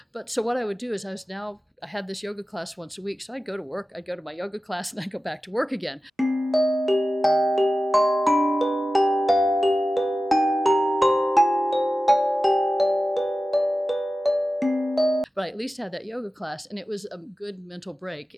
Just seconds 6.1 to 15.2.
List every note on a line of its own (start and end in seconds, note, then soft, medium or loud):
6.19 8.23 C4 soft
6.54 7.10 D#5 soft
6.88 7.44 G4 soft
7.24 7.79 D#5 soft
7.24 7.90 G5 medium
7.58 8.13 G4 soft
7.94 8.27 D#5 soft
7.94 8.26 C6 medium
8.27 10.28 D4 medium
8.27 8.92 B5 medium
8.61 9.16 B4 soft
8.95 9.50 G4 soft
8.95 9.28 G5 medium
9.29 9.84 B4 soft
9.29 10.28 F5 medium
9.63 10.18 G4 soft
9.97 10.32 B4 soft
10.31 11.34 D#4 medium
10.31 10.65 G5 medium
10.66 11.00 G4 soft
10.66 11.00 A#5 medium
11.02 11.34 G4 soft
11.02 11.34 C5 soft
11.02 11.36 C6 medium
11.37 12.41 F4 medium
11.37 12.06 G#5 medium
11.73 12.07 C5 soft
12.08 12.41 C5 soft
12.08 12.41 D5 soft
12.08 12.43 G#5 medium
12.44 14.57 G4 soft
12.44 13.49 G5 medium
12.80 13.38 D5 soft
13.17 13.75 B4 soft
13.53 14.11 D5 soft
13.89 14.47 B4 soft
14.26 14.61 D5 soft
14.62 15.24 C4 soft
14.98 15.24 D#5 soft